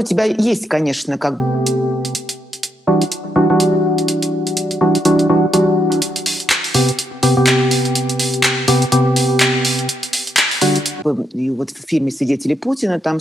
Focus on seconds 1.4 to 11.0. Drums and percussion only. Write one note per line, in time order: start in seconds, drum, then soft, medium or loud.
1.66 closed hi-hat medium
2.05 closed hi-hat soft
2.15 closed hi-hat medium
2.29 closed hi-hat soft
2.53 closed hi-hat soft
2.63 closed hi-hat medium
3.02 closed hi-hat soft
3.12 closed hi-hat medium
3.60 closed hi-hat medium
3.98 closed hi-hat soft
4.08 closed hi-hat medium
4.22 closed hi-hat soft
4.47 closed hi-hat soft
4.57 closed hi-hat medium
4.71 closed hi-hat soft
4.95 closed hi-hat soft
5.05 closed hi-hat medium
5.19 closed hi-hat soft
5.53 closed hi-hat medium
5.92 closed hi-hat soft
6.02 closed hi-hat medium
6.16 closed hi-hat medium
6.26 open hi-hat loud
6.40 closed hi-hat soft
6.50 clap loud
6.50 closed hi-hat medium
6.64 open hi-hat medium
6.74 open hi-hat loud
6.89 closed hi-hat medium
6.99 closed hi-hat medium
7.23 open hi-hat loud
7.47 clap loud
7.47 closed hi-hat medium
7.71 open hi-hat loud
7.85 closed hi-hat soft
7.95 closed hi-hat medium
8.09 closed hi-hat soft
8.19 open hi-hat loud
8.34 closed hi-hat soft
8.43 clap loud
8.43 closed hi-hat medium
8.68 open hi-hat loud
8.82 closed hi-hat medium
8.92 closed hi-hat medium
9.16 open hi-hat loud
9.40 clap loud
9.40 closed hi-hat medium
9.65 open hi-hat loud
9.79 closed hi-hat soft
9.89 closed hi-hat medium
10.03 closed hi-hat soft
10.13 open hi-hat loud
10.27 closed hi-hat soft
10.37 clap loud
10.37 closed hi-hat medium
10.51 open hi-hat medium
10.61 open hi-hat loud
10.76 closed hi-hat soft
10.86 closed hi-hat medium